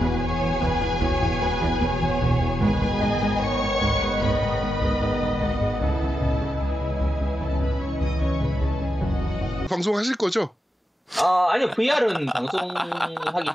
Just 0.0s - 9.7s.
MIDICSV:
0, 0, Header, 1, 14, 480
1, 0, Start_track
1, 0, Tempo, 800000
1, 1567, Time_signature, 4, 2, 24, 8
1, 5801, End_track
2, 0, Start_track
2, 0, Title_t, "Violin section"
2, 0, Program_c, 0, 48
2, 0, Note_on_c, 0, 80, 110
2, 1561, Note_off_c, 0, 80, 0
2, 1568, Note_on_c, 0, 80, 116
2, 2038, Note_off_c, 0, 80, 0
2, 2050, Note_on_c, 0, 85, 126
2, 2528, Note_off_c, 0, 85, 0
2, 2531, Note_on_c, 0, 83, 95
2, 3249, Note_off_c, 0, 83, 0
2, 3254, Note_on_c, 0, 78, 74
2, 3486, Note_off_c, 0, 78, 0
2, 3495, Note_on_c, 0, 81, 69
2, 3971, Note_off_c, 0, 81, 0
2, 3976, Note_on_c, 0, 80, 62
2, 4451, Note_off_c, 0, 80, 0
2, 4456, Note_on_c, 0, 81, 68
2, 4572, Note_off_c, 0, 81, 0
2, 4575, Note_on_c, 0, 83, 59
2, 4688, Note_on_c, 0, 85, 63
2, 4689, Note_off_c, 0, 83, 0
2, 4807, Note_off_c, 0, 85, 0
2, 4815, Note_on_c, 0, 87, 63
2, 4929, Note_off_c, 0, 87, 0
2, 4931, Note_on_c, 0, 85, 65
2, 5047, Note_off_c, 0, 85, 0
2, 5059, Note_on_c, 0, 83, 60
2, 5170, Note_on_c, 0, 81, 59
2, 5173, Note_off_c, 0, 83, 0
2, 5289, Note_off_c, 0, 81, 0
2, 5297, Note_on_c, 0, 80, 60
2, 5412, Note_off_c, 0, 80, 0
2, 5414, Note_on_c, 0, 78, 79
2, 5801, Note_off_c, 0, 78, 0
2, 5801, End_track
3, 0, Start_track
3, 0, Title_t, "Viola section"
3, 0, Program_c, 1, 48
3, 0, Note_on_c, 1, 71, 76
3, 130, Note_off_c, 1, 71, 0
3, 130, Note_on_c, 1, 73, 89
3, 364, Note_off_c, 1, 73, 0
3, 371, Note_on_c, 1, 71, 83
3, 609, Note_off_c, 1, 71, 0
3, 611, Note_on_c, 1, 73, 92
3, 844, Note_off_c, 1, 73, 0
3, 850, Note_on_c, 1, 71, 83
3, 1088, Note_on_c, 1, 73, 87
3, 1089, Note_off_c, 1, 71, 0
3, 1568, Note_off_c, 1, 73, 0
3, 1575, Note_on_c, 1, 71, 80
3, 1806, Note_off_c, 1, 71, 0
3, 1813, Note_on_c, 1, 75, 83
3, 2050, Note_off_c, 1, 75, 0
3, 2053, Note_on_c, 1, 73, 83
3, 2285, Note_off_c, 1, 73, 0
3, 2291, Note_on_c, 1, 71, 75
3, 2529, Note_off_c, 1, 71, 0
3, 2535, Note_on_c, 1, 75, 78
3, 2771, Note_off_c, 1, 75, 0
3, 2779, Note_on_c, 1, 75, 83
3, 3479, Note_off_c, 1, 75, 0
3, 3495, Note_on_c, 1, 64, 65
3, 5147, Note_off_c, 1, 64, 0
3, 5408, Note_on_c, 1, 75, 76
3, 5801, Note_off_c, 1, 75, 0
3, 5801, End_track
4, 0, Start_track
4, 0, Title_t, "Violin section"
4, 0, Program_c, 2, 48
4, 0, Note_on_c, 2, 68, 97
4, 1544, Note_off_c, 2, 68, 0
4, 1566, Note_on_c, 2, 68, 92
4, 2037, Note_off_c, 2, 68, 0
4, 2045, Note_on_c, 2, 73, 99
4, 2526, Note_off_c, 2, 73, 0
4, 2526, Note_on_c, 2, 71, 77
4, 3245, Note_on_c, 2, 66, 62
4, 3246, Note_off_c, 2, 71, 0
4, 3486, Note_off_c, 2, 66, 0
4, 3487, Note_on_c, 2, 69, 63
4, 3957, Note_off_c, 2, 69, 0
4, 3962, Note_on_c, 2, 68, 48
4, 4435, Note_off_c, 2, 68, 0
4, 4447, Note_on_c, 2, 69, 55
4, 4564, Note_on_c, 2, 71, 52
4, 4567, Note_off_c, 2, 69, 0
4, 4681, Note_on_c, 2, 73, 58
4, 4683, Note_off_c, 2, 71, 0
4, 4801, Note_on_c, 2, 75, 53
4, 4804, Note_off_c, 2, 73, 0
4, 4922, Note_off_c, 2, 75, 0
4, 4922, Note_on_c, 2, 73, 59
4, 5042, Note_on_c, 2, 71, 52
4, 5045, Note_off_c, 2, 73, 0
4, 5158, Note_on_c, 2, 69, 51
4, 5164, Note_off_c, 2, 71, 0
4, 5283, Note_off_c, 2, 69, 0
4, 5284, Note_on_c, 2, 68, 52
4, 5398, Note_on_c, 2, 66, 67
4, 5406, Note_off_c, 2, 68, 0
4, 5801, Note_off_c, 2, 66, 0
4, 5801, End_track
5, 0, Start_track
5, 0, Title_t, "Grand piano"
5, 0, Program_c, 3, 0
5, 0, Control_c, 3, 64, 127
5, 1579, Control_c, 3, 64, 0
5, 1688, Control_c, 3, 64, 127
5, 1800, Note_on_c, 3, 63, 50
5, 1801, Note_on_c, 3, 75, 75
5, 2530, Note_on_c, 3, 73, 52
5, 3012, Note_off_c, 3, 75, 0
5, 3014, Note_off_c, 3, 63, 0
5, 3021, Note_on_c, 3, 75, 58
5, 3023, Note_on_c, 3, 63, 41
5, 3491, Note_on_c, 3, 64, 42
5, 3498, Control_c, 3, 64, 0
5, 3587, Control_c, 3, 64, 127
5, 3945, Note_off_c, 3, 73, 0
5, 4430, Note_off_c, 3, 75, 0
5, 4431, Note_off_c, 3, 63, 0
5, 4905, Note_off_c, 3, 64, 0
5, 5418, Control_c, 3, 64, 0
5, 5524, Control_c, 3, 64, 127
5, 5801, End_track
6, 0, Start_track
6, 0, Title_t, "Ambient pad"
6, 0, Program_c, 4, 92
6, 0, Note_on_c, 4, 52, 76
6, 0, Note_on_c, 4, 59, 72
6, 0, Note_on_c, 4, 66, 74
6, 0, Note_on_c, 4, 78, 74
6, 1545, Note_off_c, 4, 52, 0
6, 1546, Note_off_c, 4, 78, 0
6, 1547, Note_off_c, 4, 66, 0
6, 1568, Note_on_c, 4, 71, 74
6, 1569, Note_on_c, 4, 51, 77
6, 1570, Note_on_c, 4, 75, 78
6, 3483, Note_on_c, 4, 52, 66
6, 3486, Note_on_c, 4, 61, 68
6, 3488, Note_off_c, 4, 51, 0
6, 3489, Note_off_c, 4, 59, 0
6, 5408, Note_off_c, 4, 71, 0
6, 5409, Note_off_c, 4, 75, 0
6, 5412, Note_on_c, 4, 66, 64
6, 5413, Note_on_c, 4, 78, 63
6, 5801, Note_off_c, 4, 52, 0
6, 5801, Note_off_c, 4, 61, 0
6, 5801, Note_off_c, 4, 66, 0
6, 5801, Note_off_c, 4, 78, 0
6, 5801, End_track
7, 0, Start_track
7, 0, Title_t, "French horn section"
7, 0, Program_c, 5, 60
7, 0, Note_on_c, 5, 59, 81
7, 0, Note_on_c, 5, 66, 65
7, 1542, Note_off_c, 5, 66, 0
7, 1576, Note_on_c, 5, 75, 90
7, 3387, Note_off_c, 5, 59, 0
7, 3489, Note_on_c, 5, 61, 57
7, 5220, Note_off_c, 5, 75, 0
7, 5407, Note_on_c, 5, 66, 61
7, 5801, Note_off_c, 5, 61, 0
7, 5801, Note_off_c, 5, 66, 0
7, 5801, End_track
8, 0, Start_track
8, 0, Title_t, "Synth pluck"
8, 0, Program_c, 6, 84
8, 8, Note_on_c, 6, 52, 94
8, 79, Note_off_c, 6, 52, 0
8, 247, Note_on_c, 6, 59, 68
8, 319, Note_off_c, 6, 59, 0
8, 370, Note_on_c, 6, 52, 103
8, 441, Note_off_c, 6, 52, 0
8, 490, Note_on_c, 6, 64, 69
8, 561, Note_off_c, 6, 64, 0
8, 609, Note_on_c, 6, 52, 95
8, 681, Note_off_c, 6, 52, 0
8, 732, Note_on_c, 6, 64, 72
8, 802, Note_off_c, 6, 64, 0
8, 851, Note_on_c, 6, 56, 68
8, 922, Note_off_c, 6, 56, 0
8, 969, Note_on_c, 6, 52, 94
8, 1041, Note_off_c, 6, 52, 0
8, 1089, Note_on_c, 6, 64, 70
8, 1160, Note_off_c, 6, 64, 0
8, 1209, Note_on_c, 6, 59, 73
8, 1280, Note_off_c, 6, 59, 0
8, 1330, Note_on_c, 6, 52, 96
8, 1401, Note_off_c, 6, 52, 0
8, 1451, Note_on_c, 6, 64, 72
8, 1522, Note_off_c, 6, 64, 0
8, 1568, Note_on_c, 6, 56, 98
8, 1640, Note_off_c, 6, 56, 0
8, 1690, Note_on_c, 6, 68, 73
8, 1761, Note_off_c, 6, 68, 0
8, 1813, Note_on_c, 6, 68, 73
8, 1883, Note_off_c, 6, 68, 0
8, 1935, Note_on_c, 6, 56, 94
8, 2005, Note_off_c, 6, 56, 0
8, 2174, Note_on_c, 6, 63, 64
8, 2244, Note_off_c, 6, 63, 0
8, 2290, Note_on_c, 6, 56, 96
8, 2361, Note_off_c, 6, 56, 0
8, 2411, Note_on_c, 6, 68, 65
8, 2482, Note_off_c, 6, 68, 0
8, 2533, Note_on_c, 6, 56, 93
8, 2603, Note_off_c, 6, 56, 0
8, 2652, Note_on_c, 6, 68, 62
8, 2723, Note_off_c, 6, 68, 0
8, 2774, Note_on_c, 6, 59, 62
8, 2844, Note_off_c, 6, 59, 0
8, 2892, Note_on_c, 6, 56, 89
8, 2963, Note_off_c, 6, 56, 0
8, 3010, Note_on_c, 6, 68, 66
8, 3081, Note_off_c, 6, 68, 0
8, 3131, Note_on_c, 6, 63, 69
8, 3202, Note_off_c, 6, 63, 0
8, 3251, Note_on_c, 6, 56, 79
8, 3322, Note_off_c, 6, 56, 0
8, 3373, Note_on_c, 6, 68, 58
8, 3443, Note_off_c, 6, 68, 0
8, 3490, Note_on_c, 6, 49, 83
8, 3561, Note_off_c, 6, 49, 0
8, 3611, Note_on_c, 6, 61, 57
8, 3682, Note_off_c, 6, 61, 0
8, 3728, Note_on_c, 6, 61, 64
8, 3800, Note_off_c, 6, 61, 0
8, 3849, Note_on_c, 6, 49, 83
8, 3921, Note_off_c, 6, 49, 0
8, 4090, Note_on_c, 6, 56, 57
8, 4161, Note_off_c, 6, 56, 0
8, 4206, Note_on_c, 6, 49, 85
8, 4279, Note_off_c, 6, 49, 0
8, 4326, Note_on_c, 6, 61, 59
8, 4398, Note_off_c, 6, 61, 0
8, 4445, Note_on_c, 6, 49, 83
8, 4518, Note_off_c, 6, 49, 0
8, 4568, Note_on_c, 6, 61, 62
8, 4640, Note_off_c, 6, 61, 0
8, 4687, Note_on_c, 6, 52, 60
8, 4759, Note_off_c, 6, 52, 0
8, 4808, Note_on_c, 6, 49, 83
8, 4880, Note_off_c, 6, 49, 0
8, 4928, Note_on_c, 6, 61, 56
8, 5000, Note_off_c, 6, 61, 0
8, 5048, Note_on_c, 6, 56, 60
8, 5120, Note_off_c, 6, 56, 0
8, 5171, Note_on_c, 6, 49, 76
8, 5242, Note_off_c, 6, 49, 0
8, 5288, Note_on_c, 6, 61, 57
8, 5360, Note_off_c, 6, 61, 0
8, 5406, Note_on_c, 6, 54, 86
8, 5478, Note_off_c, 6, 54, 0
8, 5530, Note_on_c, 6, 64, 59
8, 5601, Note_off_c, 6, 64, 0
8, 5647, Note_on_c, 6, 64, 59
8, 5719, Note_off_c, 6, 64, 0
8, 5771, Note_on_c, 6, 54, 82
8, 5801, Note_off_c, 6, 54, 0
8, 5801, End_track
9, 0, Start_track
9, 0, Title_t, "Trombone section"
9, 0, Program_c, 7, 61
9, 0, Note_on_c, 7, 52, 66
9, 0, Note_on_c, 7, 54, 67
9, 1545, Note_off_c, 7, 54, 0
9, 1546, Note_off_c, 7, 52, 0
9, 1573, Note_on_c, 7, 59, 85
9, 1577, Note_on_c, 7, 51, 87
9, 3468, Note_off_c, 7, 51, 0
9, 3494, Note_on_c, 7, 52, 57
9, 5218, Note_off_c, 7, 59, 0
9, 5413, Note_on_c, 7, 54, 60
9, 5801, Note_off_c, 7, 52, 0
9, 5801, Note_off_c, 7, 54, 0
9, 5801, End_track
10, 0, Start_track
10, 0, Title_t, "Cello section"
10, 0, Program_c, 8, 48
10, 7, Note_on_c, 8, 40, 85
10, 55, Note_off_c, 8, 40, 0
10, 250, Note_on_c, 8, 40, 69
10, 297, Note_off_c, 8, 40, 0
10, 367, Note_on_c, 8, 40, 90
10, 415, Note_off_c, 8, 40, 0
10, 486, Note_on_c, 8, 40, 65
10, 534, Note_off_c, 8, 40, 0
10, 607, Note_on_c, 8, 40, 99
10, 655, Note_off_c, 8, 40, 0
10, 728, Note_on_c, 8, 40, 69
10, 776, Note_off_c, 8, 40, 0
10, 849, Note_on_c, 8, 40, 66
10, 896, Note_off_c, 8, 40, 0
10, 969, Note_on_c, 8, 40, 96
10, 1017, Note_off_c, 8, 40, 0
10, 1087, Note_on_c, 8, 40, 67
10, 1135, Note_off_c, 8, 40, 0
10, 1209, Note_on_c, 8, 40, 64
10, 1256, Note_off_c, 8, 40, 0
10, 1326, Note_on_c, 8, 40, 100
10, 1374, Note_off_c, 8, 40, 0
10, 1449, Note_on_c, 8, 40, 66
10, 1497, Note_off_c, 8, 40, 0
10, 1572, Note_on_c, 8, 44, 94
10, 1619, Note_off_c, 8, 44, 0
10, 1689, Note_on_c, 8, 44, 69
10, 1737, Note_off_c, 8, 44, 0
10, 1810, Note_on_c, 8, 44, 62
10, 1858, Note_off_c, 8, 44, 0
10, 1933, Note_on_c, 8, 44, 91
10, 1980, Note_off_c, 8, 44, 0
10, 2175, Note_on_c, 8, 44, 65
10, 2222, Note_off_c, 8, 44, 0
10, 2291, Note_on_c, 8, 44, 86
10, 2338, Note_off_c, 8, 44, 0
10, 2412, Note_on_c, 8, 44, 62
10, 2459, Note_off_c, 8, 44, 0
10, 2531, Note_on_c, 8, 44, 82
10, 2578, Note_off_c, 8, 44, 0
10, 2652, Note_on_c, 8, 44, 59
10, 2699, Note_off_c, 8, 44, 0
10, 2769, Note_on_c, 8, 44, 57
10, 2817, Note_off_c, 8, 44, 0
10, 2890, Note_on_c, 8, 44, 78
10, 2937, Note_off_c, 8, 44, 0
10, 3008, Note_on_c, 8, 44, 51
10, 3055, Note_off_c, 8, 44, 0
10, 3129, Note_on_c, 8, 44, 46
10, 3177, Note_off_c, 8, 44, 0
10, 3248, Note_on_c, 8, 44, 63
10, 3296, Note_off_c, 8, 44, 0
10, 3368, Note_on_c, 8, 44, 46
10, 3416, Note_off_c, 8, 44, 0
10, 3489, Note_on_c, 8, 49, 61
10, 3537, Note_off_c, 8, 49, 0
10, 3612, Note_on_c, 8, 49, 44
10, 3659, Note_off_c, 8, 49, 0
10, 3729, Note_on_c, 8, 49, 40
10, 3777, Note_off_c, 8, 49, 0
10, 3850, Note_on_c, 8, 49, 56
10, 3898, Note_off_c, 8, 49, 0
10, 4091, Note_on_c, 8, 49, 42
10, 4138, Note_off_c, 8, 49, 0
10, 4211, Note_on_c, 8, 49, 56
10, 4258, Note_off_c, 8, 49, 0
10, 4333, Note_on_c, 8, 49, 39
10, 4380, Note_off_c, 8, 49, 0
10, 4451, Note_on_c, 8, 49, 57
10, 4498, Note_off_c, 8, 49, 0
10, 4572, Note_on_c, 8, 49, 40
10, 4619, Note_off_c, 8, 49, 0
10, 4691, Note_on_c, 8, 49, 39
10, 4738, Note_off_c, 8, 49, 0
10, 4810, Note_on_c, 8, 49, 55
10, 4858, Note_off_c, 8, 49, 0
10, 4932, Note_on_c, 8, 49, 40
10, 4979, Note_off_c, 8, 49, 0
10, 5049, Note_on_c, 8, 49, 38
10, 5097, Note_off_c, 8, 49, 0
10, 5168, Note_on_c, 8, 49, 53
10, 5216, Note_off_c, 8, 49, 0
10, 5291, Note_on_c, 8, 49, 37
10, 5338, Note_off_c, 8, 49, 0
10, 5410, Note_on_c, 8, 42, 63
10, 5458, Note_off_c, 8, 42, 0
10, 5528, Note_on_c, 8, 42, 46
10, 5576, Note_off_c, 8, 42, 0
10, 5648, Note_on_c, 8, 42, 46
10, 5696, Note_off_c, 8, 42, 0
10, 5766, Note_on_c, 8, 42, 64
10, 5801, Note_off_c, 8, 42, 0
10, 5801, End_track
11, 0, Start_track
11, 0, Title_t, "Analog synth bass"
11, 0, Program_c, 10, 38
11, 6, Note_on_c, 10, 40, 101
11, 79, Note_off_c, 10, 40, 0
11, 129, Note_on_c, 10, 40, 68
11, 200, Note_off_c, 10, 40, 0
11, 249, Note_on_c, 10, 52, 72
11, 321, Note_off_c, 10, 52, 0
11, 365, Note_on_c, 10, 40, 97
11, 438, Note_off_c, 10, 40, 0
11, 489, Note_on_c, 10, 40, 69
11, 561, Note_off_c, 10, 40, 0
11, 609, Note_on_c, 10, 40, 96
11, 680, Note_off_c, 10, 40, 0
11, 729, Note_on_c, 10, 40, 72
11, 801, Note_off_c, 10, 40, 0
11, 848, Note_on_c, 10, 40, 70
11, 920, Note_off_c, 10, 40, 0
11, 966, Note_on_c, 10, 40, 94
11, 1039, Note_off_c, 10, 40, 0
11, 1085, Note_on_c, 10, 40, 64
11, 1158, Note_off_c, 10, 40, 0
11, 1205, Note_on_c, 10, 52, 75
11, 1278, Note_off_c, 10, 52, 0
11, 1323, Note_on_c, 10, 40, 96
11, 1396, Note_off_c, 10, 40, 0
11, 1444, Note_on_c, 10, 40, 71
11, 1517, Note_off_c, 10, 40, 0
11, 1564, Note_on_c, 10, 44, 96
11, 1637, Note_off_c, 10, 44, 0
11, 1690, Note_on_c, 10, 44, 70
11, 1761, Note_off_c, 10, 44, 0
11, 1808, Note_on_c, 10, 44, 74
11, 1880, Note_off_c, 10, 44, 0
11, 1930, Note_on_c, 10, 44, 93
11, 2001, Note_off_c, 10, 44, 0
11, 2051, Note_on_c, 10, 44, 67
11, 2122, Note_off_c, 10, 44, 0
11, 2171, Note_on_c, 10, 56, 63
11, 2242, Note_off_c, 10, 56, 0
11, 2289, Note_on_c, 10, 44, 94
11, 2360, Note_off_c, 10, 44, 0
11, 2407, Note_on_c, 10, 44, 63
11, 2479, Note_off_c, 10, 44, 0
11, 2530, Note_on_c, 10, 44, 91
11, 2601, Note_off_c, 10, 44, 0
11, 2649, Note_on_c, 10, 44, 65
11, 2721, Note_off_c, 10, 44, 0
11, 2767, Note_on_c, 10, 44, 62
11, 2839, Note_off_c, 10, 44, 0
11, 2888, Note_on_c, 10, 44, 86
11, 2960, Note_off_c, 10, 44, 0
11, 3008, Note_on_c, 10, 44, 65
11, 3079, Note_off_c, 10, 44, 0
11, 3126, Note_on_c, 10, 56, 67
11, 3199, Note_off_c, 10, 56, 0
11, 3246, Note_on_c, 10, 44, 81
11, 3318, Note_off_c, 10, 44, 0
11, 3367, Note_on_c, 10, 44, 62
11, 3439, Note_off_c, 10, 44, 0
11, 3489, Note_on_c, 10, 37, 83
11, 3561, Note_off_c, 10, 37, 0
11, 3610, Note_on_c, 10, 37, 60
11, 3681, Note_off_c, 10, 37, 0
11, 3732, Note_on_c, 10, 37, 59
11, 3802, Note_off_c, 10, 37, 0
11, 3852, Note_on_c, 10, 37, 80
11, 3923, Note_off_c, 10, 37, 0
11, 3970, Note_on_c, 10, 37, 64
11, 4041, Note_off_c, 10, 37, 0
11, 4087, Note_on_c, 10, 49, 59
11, 4159, Note_off_c, 10, 49, 0
11, 4206, Note_on_c, 10, 37, 76
11, 4279, Note_off_c, 10, 37, 0
11, 4327, Note_on_c, 10, 37, 57
11, 4399, Note_off_c, 10, 37, 0
11, 4446, Note_on_c, 10, 37, 76
11, 4518, Note_off_c, 10, 37, 0
11, 4568, Note_on_c, 10, 37, 56
11, 4640, Note_off_c, 10, 37, 0
11, 4687, Note_on_c, 10, 37, 58
11, 4759, Note_off_c, 10, 37, 0
11, 4807, Note_on_c, 10, 37, 77
11, 4879, Note_off_c, 10, 37, 0
11, 4930, Note_on_c, 10, 37, 54
11, 5001, Note_off_c, 10, 37, 0
11, 5049, Note_on_c, 10, 49, 59
11, 5121, Note_off_c, 10, 49, 0
11, 5166, Note_on_c, 10, 37, 74
11, 5239, Note_off_c, 10, 37, 0
11, 5284, Note_on_c, 10, 37, 57
11, 5357, Note_off_c, 10, 37, 0
11, 5403, Note_on_c, 10, 42, 86
11, 5476, Note_off_c, 10, 42, 0
11, 5526, Note_on_c, 10, 42, 60
11, 5599, Note_off_c, 10, 42, 0
11, 5645, Note_on_c, 10, 42, 64
11, 5718, Note_off_c, 10, 42, 0
11, 5764, Note_on_c, 10, 42, 84
11, 5801, Note_off_c, 10, 42, 0
11, 5801, End_track
12, 0, Start_track
12, 0, Title_t, "Double bass section"
12, 0, Program_c, 11, 48
12, 361, Note_on_c, 11, 28, 89
12, 409, Note_off_c, 11, 28, 0
12, 606, Note_on_c, 11, 28, 92
12, 654, Note_off_c, 11, 28, 0
12, 844, Note_on_c, 11, 28, 64
12, 892, Note_off_c, 11, 28, 0
12, 1086, Note_on_c, 11, 28, 67
12, 1134, Note_off_c, 11, 28, 0
12, 1326, Note_on_c, 11, 28, 96
12, 1374, Note_off_c, 11, 28, 0
12, 1567, Note_on_c, 11, 32, 87
12, 1615, Note_off_c, 11, 32, 0
12, 1808, Note_on_c, 11, 32, 72
12, 1856, Note_off_c, 11, 32, 0
12, 2285, Note_on_c, 11, 32, 81
12, 2333, Note_off_c, 11, 32, 0
12, 2524, Note_on_c, 11, 32, 78
12, 2572, Note_off_c, 11, 32, 0
12, 2768, Note_on_c, 11, 32, 52
12, 2816, Note_off_c, 11, 32, 0
12, 3006, Note_on_c, 11, 32, 50
12, 3054, Note_off_c, 11, 32, 0
12, 3249, Note_on_c, 11, 32, 72
12, 3297, Note_off_c, 11, 32, 0
12, 3487, Note_on_c, 11, 37, 62
12, 3535, Note_off_c, 11, 37, 0
12, 3729, Note_on_c, 11, 37, 44
12, 3776, Note_off_c, 11, 37, 0
12, 4207, Note_on_c, 11, 37, 52
12, 4255, Note_off_c, 11, 37, 0
12, 4447, Note_on_c, 11, 37, 56
12, 4495, Note_off_c, 11, 37, 0
12, 4693, Note_on_c, 11, 37, 36
12, 4739, Note_off_c, 11, 37, 0
12, 4928, Note_on_c, 11, 37, 35
12, 4976, Note_off_c, 11, 37, 0
12, 5164, Note_on_c, 11, 37, 56
12, 5212, Note_off_c, 11, 37, 0
12, 5407, Note_on_c, 11, 30, 64
12, 5455, Note_off_c, 11, 30, 0
12, 5645, Note_on_c, 11, 30, 52
12, 5693, Note_off_c, 11, 30, 0
12, 5801, End_track
13, 0, Start_track
13, 0, Title_t, "Sub bass"
13, 0, Program_c, 12, 38
13, 0, Note_on_c, 12, 28, 76
13, 1571, Note_on_c, 12, 32, 74
13, 1580, Note_off_c, 12, 28, 0
13, 3489, Note_on_c, 12, 37, 65
13, 3498, Note_off_c, 12, 32, 0
13, 5410, Note_on_c, 12, 30, 67
13, 5419, Note_off_c, 12, 37, 0
13, 5801, Note_off_c, 12, 30, 0
13, 5801, End_track
14, 0, Start_track
14, 0, Title_t, "Taiko and cinematic ensemble drums"
14, 369, Note_on_c, 9, 41, 78
14, 429, Note_off_c, 9, 41, 0
14, 607, Note_on_c, 9, 41, 79
14, 667, Note_off_c, 9, 41, 0
14, 729, Note_on_c, 9, 45, 53
14, 789, Note_off_c, 9, 45, 0
14, 970, Note_on_c, 9, 41, 78
14, 1030, Note_off_c, 9, 41, 0
14, 1208, Note_on_c, 9, 45, 54
14, 1268, Note_off_c, 9, 45, 0
14, 1329, Note_on_c, 9, 41, 80
14, 1389, Note_off_c, 9, 41, 0
14, 1568, Note_on_c, 9, 41, 98
14, 1628, Note_off_c, 9, 41, 0
14, 1808, Note_on_c, 9, 45, 59
14, 1868, Note_off_c, 9, 45, 0
14, 2288, Note_on_c, 9, 41, 84
14, 2348, Note_off_c, 9, 41, 0
14, 2530, Note_on_c, 9, 41, 76
14, 2590, Note_off_c, 9, 41, 0
14, 2651, Note_on_c, 9, 45, 51
14, 2711, Note_off_c, 9, 45, 0
14, 2889, Note_on_c, 9, 41, 76
14, 2949, Note_off_c, 9, 41, 0
14, 3131, Note_on_c, 9, 45, 49
14, 3191, Note_off_c, 9, 45, 0
14, 3251, Note_on_c, 9, 41, 72
14, 3311, Note_off_c, 9, 41, 0
14, 3489, Note_on_c, 9, 41, 94
14, 3549, Note_off_c, 9, 41, 0
14, 3729, Note_on_c, 9, 45, 54
14, 3789, Note_off_c, 9, 45, 0
14, 4207, Note_on_c, 9, 41, 73
14, 4267, Note_off_c, 9, 41, 0
14, 4446, Note_on_c, 9, 41, 65
14, 4506, Note_off_c, 9, 41, 0
14, 4566, Note_on_c, 9, 45, 45
14, 4626, Note_off_c, 9, 45, 0
14, 4807, Note_on_c, 9, 41, 69
14, 4867, Note_off_c, 9, 41, 0
14, 5045, Note_on_c, 9, 45, 46
14, 5105, Note_off_c, 9, 45, 0
14, 5166, Note_on_c, 9, 41, 63
14, 5226, Note_off_c, 9, 41, 0
14, 5407, Note_on_c, 9, 41, 89
14, 5467, Note_off_c, 9, 41, 0
14, 5647, Note_on_c, 9, 45, 52
14, 5707, Note_off_c, 9, 45, 0
14, 5801, End_track
0, 0, End_of_file